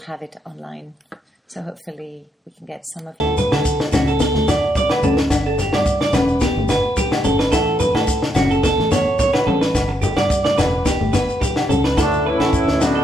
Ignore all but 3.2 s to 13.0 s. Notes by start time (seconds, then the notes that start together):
Already playing: D2 E4 A4
3.37 B4, low conga, shekere
3.52 D3 A4, snare, high conga, low agogo
3.65 kick, shekere
3.80 snare, high conga
3.92 C#2 C#4 F#4, snare, high conga, low conga, low agogo, shekere
4.07 A4, shekere
4.20 B3 A4, kick, snare, shekere
4.35 D2 A3, snare
4.48 F#3 D5, snare, high conga, low agogo, shekere
4.75 D5, kick, low conga, shekere
4.90 B4, snare, high conga, low agogo
5.03 D2 C#4 A4, low conga, shekere
5.17 muted clean electric guitar stroke, snare, shekere
5.30 G1 D4, kick, snare, low agogo, shekere
5.46 A4
5.58 G4, snare, low conga, shekere
5.73 G2 D5, snare, high conga, low agogo
5.86 kick, shekere
6.01 D5, snare, high conga
6.13 E1 C#4 B4, snare, high conga, low conga, low agogo, shekere
6.28 shekere
6.40 B3 G4, kick, snare, shekere
6.56 G1 A3
6.69 B4, muted steel-string acoustic guitar stroke, snare, high conga, low agogo, shekere
6.97 G4, kick, low conga, shekere
7.11 snare, high conga, low agogo
7.24 G1 C#4 A4, low conga, shekere
7.39 B4, snare, shekere
7.52 A1 E4 A4, kick, snare, low agogo, shekere
7.80 B4, low conga, shekere
7.94 A2 A4, snare, high conga, low agogo
8.08 kick, shekere
8.22 snare, high conga
8.35 F#1 C#4 F#4, snare, high conga, low conga, low agogo, shekere
8.51 A4, shekere
8.63 B3 A4, kick, snare, shekere
8.78 A1 A3, snare
8.92 B3 C#5, snare, high conga, low agogo, shekere
9.19 C#5, kick, low conga, shekere
9.33 B4, snare, high conga, low agogo
9.47 A1 C#4 A4, low conga
9.61 B4, snare, shekere
9.74 G1, muted steel-string acoustic guitar stroke, kick, snare, low agogo, shekere
9.89 muted clean electric guitar stroke
10.02 G4, low conga, shekere
10.17 G2 D5, snare, high conga, low agogo, shekere
10.30 kick, shekere
10.44 D5, snare, high conga
10.58 E1 C#4 B4, snare, high conga, low conga, low agogo, shekere
10.86 B3 G4, kick, snare, shekere
11.01 G1 A3
11.13 B3 B4, snare, low agogo, shekere
11.29 shekere
11.41 G4, kick, low conga, shekere
11.56 snare, high conga, low agogo
11.69 C#2 C#4 A4, low conga, shekere
11.84 B4, snare
11.97 D2 A2 D3 A3 D4 E4 A4, kick, snare, low agogo, shekere
12.13 shekere
12.25 A2 E3 C#4 E4 B4
12.39 A1 A4, snare, low agogo
12.53 kick, shekere
12.67 D2, snare
12.81 B2 D3 B3 C#4 D4 F#4, snare, low conga, low agogo, shekere
12.95 A4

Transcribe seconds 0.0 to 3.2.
have it online. So hopefully we can get some of